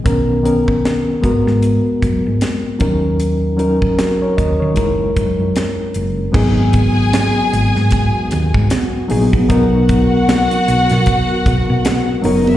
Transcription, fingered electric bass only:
X:1
M:4/4
L:1/16
Q:"Swing 16ths" 1/4=76
K:G#m
V:1 name="Fingered electric bass" clef=bass
B,,,4- B,,, z G,,, G,,2 z F,, G,, z2 D,,2- | D,,4- D,, z D,, D, F,,,2 F,, F,, z2 F,,,2 | G,,,4- G,,, z G,,, G,,2 z D,, G,, z2 A,,,2 | B,,,4- B,,, z B,,, B,,2 z B,,, B,, z2 F,,,2 |]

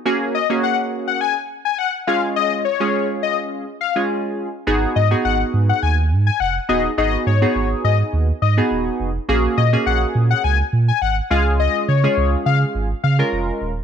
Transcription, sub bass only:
X:1
M:4/4
L:1/8
Q:1/4=104
K:G#dor
V:1 name="Sub bass" clef=bass
z8 | z8 | G,,, G,, G,,, G,, D,, G,, E,,, D,,, | G,,, G,, G,,, G,, D,, G,, D,,, E,,, |
A,,, A,, A,,, A,, C,, A,, G,,, C,,- | C,, C, C,, C, G,,, C, E,,, D,,, |]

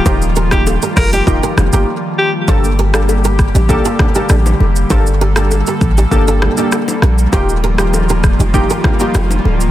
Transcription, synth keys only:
X:1
M:4/4
L:1/16
Q:1/4=99
K:Gm
V:1 name="Synth keys"
[B,EFG] z2 [B,EFG] z4 [B,EFG]3 [B,EFG] z4 | [B,DGA] z2 [B,DGA] z4 [B,DGA]3 [B,DGA] z4 | [B,DGA] z2 [B,DGA] z4 [B,DGA]3 [B,DGA] z4 | [B,EFG] z2 [B,EFG] z4 [B,EFG]3 [B,EFG] z4 |]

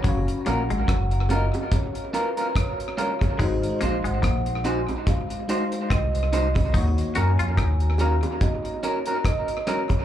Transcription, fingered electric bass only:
X:1
M:4/4
L:1/16
Q:"Swing 16ths" 1/4=72
K:F#
V:1 name="Fingered electric bass" clef=bass
F,,, z A,,, G,,, F,,,3 z8 z | G,,, z A,,, G,,, A,,,3 z4 z ^B,,,4 | D,, z F,, E,, D,,3 z8 z |]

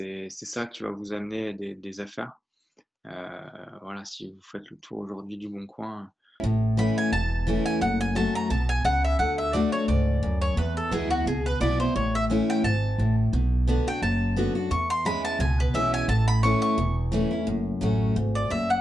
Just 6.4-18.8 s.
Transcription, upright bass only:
X:1
M:4/4
L:1/8
Q:"Swing" 1/4=174
K:A
V:1 name="Upright bass" clef=bass
A,,,4 E,,,4 | F,,,4 B,,,2 C,,2 | D,,4 C,,2 D,,2 | E,,2 D,,2 C,,2 B,,,2 |
A,,,4 G,,,2 A,,,2 | B,,,4 F,,,4 | E,,4 C,,2 B,,,2 | A,,,4 E,,,4 |
F,,,2 A,,,2 G,,,2 F,,,2 |]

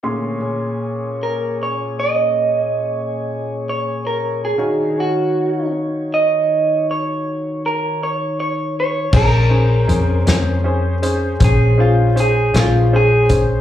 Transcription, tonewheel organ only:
X:1
M:12/8
L:1/8
Q:3/8=53
K:Bbm
V:1 name="Tonewheel organ"
[=D,=A,_d] [B,,D_Ad]8- [B,,DAd]3 | [E,=DGB] [E,_d]8- [E,d]3 | [=D_d=a] [_D_Ac]8- [DAc]3 |]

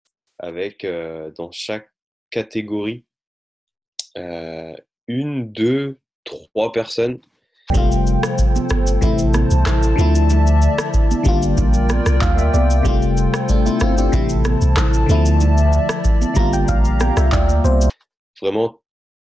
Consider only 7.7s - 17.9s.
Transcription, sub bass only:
X:1
M:4/4
L:1/16
Q:1/4=94
K:Gdor
V:1 name="Sub bass" clef=bass
F,,,3 z3 G,,,2 A,,,3 C,, A,,,2 D,,2- | D,,3 z3 G,,,2 B,,,3 C,, D,,2 C,,2 | F,,,3 z3 G,,,2 A,,,3 C,, A,,,2 D,,2- | D,,3 z3 G,,,2 B,,,3 C,, D,,2 C,,2 |]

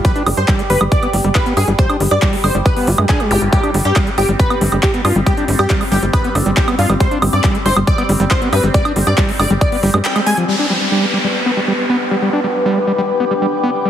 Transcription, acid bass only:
X:1
M:4/4
L:1/16
Q:1/4=138
K:G
V:1 name="Acid bass" clef=bass
G, D G, z G, _A, G, G, z B, G, G, z B, z G, | G, D G, z G, _A, G, G, z B, G A, D A,2 G, | G, D G, z G, _A, G, G, z B, G, G, z B, z G, | G, D G, z G, _A, G, G, z B, G, G, z B, z G, |
G, D G, z G, _A, G, G, z B, G, G, z B, z G, | G, D G, z G, _A, G, G, z B, G, A, z A, A, =F, | G, D G, z G, _A, G, G, z B, G, G, z B, z G, | G, D G, z G, _A, G, G, z B, G, G, z B, z G, |]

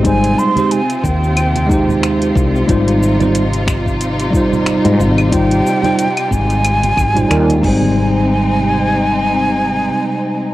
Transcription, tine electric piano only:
X:1
M:4/4
L:1/16
Q:"Swing 16ths" 1/4=91
K:Ab
V:1 name="Tine electric piano"
[G,A,Ec]3 [A,EGc] z6 [A,EGc]6 | [G,EFc]3 [G,EFc] z6 [G,EFc]6 | [G,EFc]3 [G,EFc] z6 z [G,EFc] [G,EFB] z [G,A,Ec]2- | [G,A,Ec]16 |]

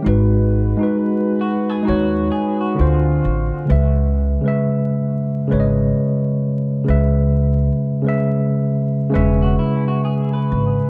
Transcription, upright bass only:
X:1
M:4/4
L:1/16
Q:"Swing 16ths" 1/4=66
K:C#m
V:1 name="Upright bass" clef=bass
G,,,3 z4 z D,,2 z2 =D,,2 A,,, z | C,,3 z4 z G,,,2 z4 C,,2- | C,,2 z6 E,,,2 z4 G,,, z |]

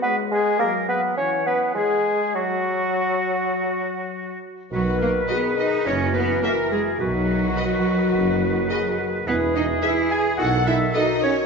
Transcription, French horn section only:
X:1
M:4/4
L:1/8
Q:1/4=105
K:B
V:1 name="French horn section"
G,2 F,2 E,2 G,2 | F,6- F, z | B2 G2 F4 | D E F4 G F |
E4 D2 F2 |]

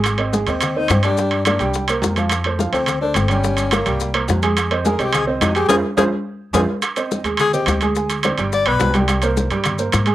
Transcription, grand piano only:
X:1
M:4/4
L:1/8
Q:1/4=212
K:Fm
V:1 name="Grand piano"
[A,Aa] [Cce] [A,Aa] [Cce]2 [Cce]2 [G,Gg] | [G,Gg]2 [B,B=d] [G,Gg]2 [B,Bc]2 [F,Ff]- | [F,Ff] [=A,=Ac] [F,Ff] [A,Ac]2 [A,Ac]2 [G,Gg] | [G,Gg]2 [B,Bd] [G,Gg]2 [B,Bc]2 [A,Aa]- |
[A,Aa] [Cce] [A,Aa] [Cce]2 [Cce]2 [A,Aa] | [FAc] z [FAc] z3 [FAc] z | [K:Ab] z [Cce]2 [A,Aa]2 [Cce]2 [A,Aa] | [A,Aa]2 [Cc=d] [G,Gg]2 [=B,=Bd]2 [G,Gg]- |
[G,Gg] [B,Bc]2 [G,Gg]2 [B,Bc]2 [A,Aa] |]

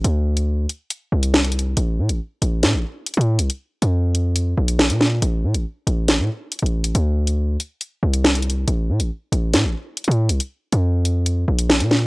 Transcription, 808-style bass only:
X:1
M:4/4
L:1/16
Q:1/4=139
K:Cmix
V:1 name="808-style bass" clef=bass
D,,6 z4 C,,6 | A,,,2 A,, A,,, z2 A,,,2 A,, A,,, z3 A,,2 C,, | z3 F,,6- F,, B,,,3 B,,3 | A,,,2 A,, A,,, z2 A,,,3 A,, z3 A,,,3 |
D,,6 z4 C,,6 | A,,,2 A,, A,,, z2 A,,,2 A,, A,,, z3 A,,2 C,, | z3 F,,6- F,, B,,,3 B,,3 |]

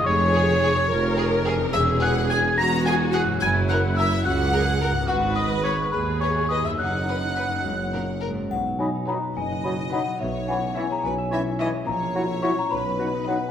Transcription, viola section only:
X:1
M:6/8
L:1/16
Q:3/8=71
K:Db
V:1 name="Viola section"
A6 B6 | [K:B] G6 F6 | E6 F2 G2 A2 | B6 G6 |
D8- D z3 | z4 [DF]2 z4 [DF]2 | z4 [CE]2 z4 [CE]2 | z4 [CF]2 z4 [B,F]2 |]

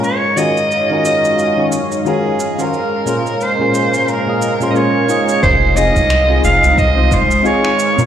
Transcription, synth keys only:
X:1
M:4/4
L:1/16
Q:"Swing 16ths" 1/4=89
K:Fphr
V:1 name="Synth keys"
z2 [E,DFGAB] z2 [E,DFGAB]4 [E,DFGAd] z2 [E,DFGAB] z2 [E,DFGAc] | z2 [B,,DFAc] z2 [B,,DFAc]4 [B,,DFAe] z [B,,DFAc] [B,,DFAc]2 [EFAe]2- | [EFAe]2 [CEFA] z2 [CEFA]4 [CEFc] z2 [CEFA] z2 [CDFB] |]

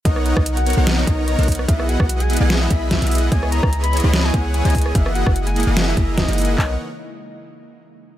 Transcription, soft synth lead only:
X:1
M:4/4
L:1/16
Q:"Swing 16ths" 1/4=147
K:B
V:1 name="Soft synth lead"
d2 d2 z f2 f2 d2 z d3 z | e2 f3 g2 g2 e2 z e3 z | g2 a2 z b2 b2 g2 z g4 | e2 f2 z g2 g2 e2 z d3 z |
d2 z12 z2 |]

